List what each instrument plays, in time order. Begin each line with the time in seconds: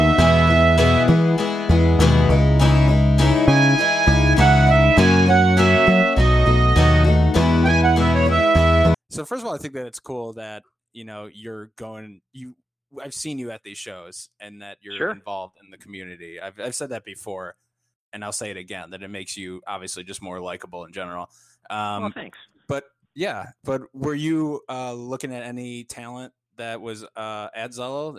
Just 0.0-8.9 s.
Already playing: picked electric bass D#2, twelve-string acoustic guitar B3 D#4 F#4, accordion E5
0.18 twelve-string acoustic guitar E2 B2 E3 G#3 B3 G#4, picked electric bass E2
0.47 twelve-string acoustic guitar E3 G#3 B3 G#4
0.78 twelve-string acoustic guitar E2 B2 E3 G#3 B3 G#4
1.08 picked electric bass E3, twelve-string acoustic guitar E3 G#3 B3 G#4
1.38 twelve-string acoustic guitar E3 G#3 B3 G#4
1.69 picked electric bass E2, twelve-string acoustic guitar E3 G#3 B3 G#4
1.99 picked electric bass D#2, twelve-string acoustic guitar E2 B2 E3 G#3 B3 G#4
2.29 picked electric bass C#2, twelve-string acoustic guitar G#3 D#4 E4
2.59 twelve-string acoustic guitar C#3 E3 G#3 D#4 E4
2.88 twelve-string acoustic guitar G#3 D#4 E4
3.18 twelve-string acoustic guitar C#3 E3 G#3 D#4 E4
3.47 picked electric bass C#3, twelve-string acoustic guitar G#3 D#4 E4, accordion G#5
3.78 twelve-string acoustic guitar E3 G#3 D#4 E4
4.06 picked electric bass C#2, twelve-string acoustic guitar G#3 D#4 E4
4.36 picked electric bass C#2, twelve-string acoustic guitar C#3 E3 G#3 D#4 E4, accordion F#5
4.67 twelve-string acoustic guitar G#3 D#4 E4, accordion E5
4.97 twelve-string acoustic guitar F#2 C#3 F#3 A#3 C#4 F#4, picked electric bass F#2, accordion G#5
5.26 twelve-string acoustic guitar F#3 A#3 C#4 F#4, accordion F#5
5.57 twelve-string acoustic guitar F#2 C#3 F#3 A#3 C#4 F#4, accordion E5
5.87 picked electric bass F#3, twelve-string acoustic guitar F#3 A#3 C#4 F#4
6.16 picked electric bass B1, twelve-string acoustic guitar F#3 A3 D#4 F#4, accordion D#5
6.46 picked electric bass B1, twelve-string acoustic guitar A3 D#4 F#4
6.76 picked electric bass D#2, twelve-string acoustic guitar B2 F#3 A3 D#4 F#4
7.04 twelve-string acoustic guitar A3 D#4 F#4
7.34 twelve-string acoustic guitar E2 B2 E3 G#3 B3 E4, picked electric bass E2
7.64 twelve-string acoustic guitar E3 G#3 B3 E4, accordion G5 G#5
7.84 accordion F#5
7.96 twelve-string acoustic guitar E2 B2 E3 G#3 B3 E4, accordion E5
8.14 accordion C#5
8.26 twelve-string acoustic guitar E3 G#3 B3 E4
8.30 accordion E5
8.55 picked electric bass E2, twelve-string acoustic guitar E3 G#3 B3 E4
8.85 picked electric bass E2, twelve-string acoustic guitar E3 G#3 B3 E4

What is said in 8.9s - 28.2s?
So first of all, I think that it's cool that you know you're going. You, I've seen you at these shows, and that you're sure. involved in the community. I've I've said that before, and I'll say it again that it makes you obviously just more likable in general. Um, well, thanks. But yeah, but were you uh, looking at any talent that was uh, at Zelo